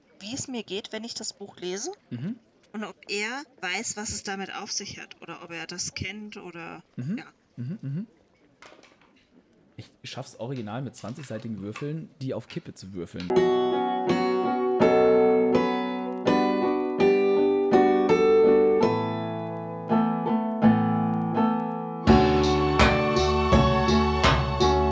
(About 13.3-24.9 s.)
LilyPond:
<<
  \new Staff \with { instrumentName = "String section" } { \time 4/4 \key d \major \tempo 4 = 83 r1 | r1 | r1 | <a' fis'' a'' cis'''>1 | }
  \new Staff \with { instrumentName = "Steel-string acoustic guitar" } { \time 4/4 \key d \major fis'4 fis'4 a'4 b'8. r16 | b'4 g'4 fis'8 a'4 b'8~ | b'2. r4 | r4 d''4 cis''2 | }
  \new Staff \with { instrumentName = "Nylon-string guitar" } { \time 4/4 \key d \major <b, fis b cis' fis'>8 <b cis' fis'>8 <fis b cis' fis'>8 <b cis' fis'>8 <b, fis b cis' fis'>4 <fis b cis' fis'>4 | <g b d' fis'>8 <b d' fis'>8 <g b d'>8 <b d'>8 <g b d' fis'>4 <g b d' fis'>8 <a, e a b a'>8~ | <a, e a b a'>4 <e a b a'>8 <a b a'>8 <a, e a b a'>4 <e a b a'>4 | <d a cis' fis'>4 <d a fis'>8 <a fis'>8 <a cis' fis'>8 <a cis' fis'>4 <a cis' fis'>8 | }
  \new Staff \with { instrumentName = "Fingered electric bass" } { \clef bass \time 4/4 \key d \major r1 | r1 | r1 | d,4~ d,16 r16 d,8 cis,8 d,8 cis,8 d,8 | }
  \new DrumStaff \with { instrumentName = "Drums" } \drummode { \time 4/4 r4 r4 r4 r4 | r4 r4 r4 r4 | r4 r4 r4 r4 | <cymc bd>8 tamb8 <hc bd>8 tamb8 bd8 tamb8 <hc bd>8 tamb8 | }
>>